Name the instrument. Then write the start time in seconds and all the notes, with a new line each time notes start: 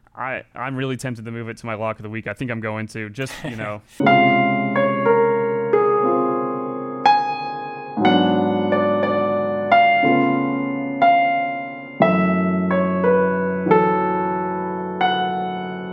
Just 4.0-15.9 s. grand piano
4.00 C#3 G#3
4.06 C3 F5
4.11 F4
4.76 C#5
5.05 A#4
5.73 G#4
6.02 C4 F4
7.06 G#5
7.97 G#2 F#3
8.04 B3 D4 F#5
8.72 D5
9.03 D5
9.72 F5
10.03 C#3 A3 B3 C#4 F4
11.02 F5
12.00 F#2 E3 A3 E5
12.71 C#5
13.04 B4
13.66 E3 F#3
13.71 A4
15.01 F#5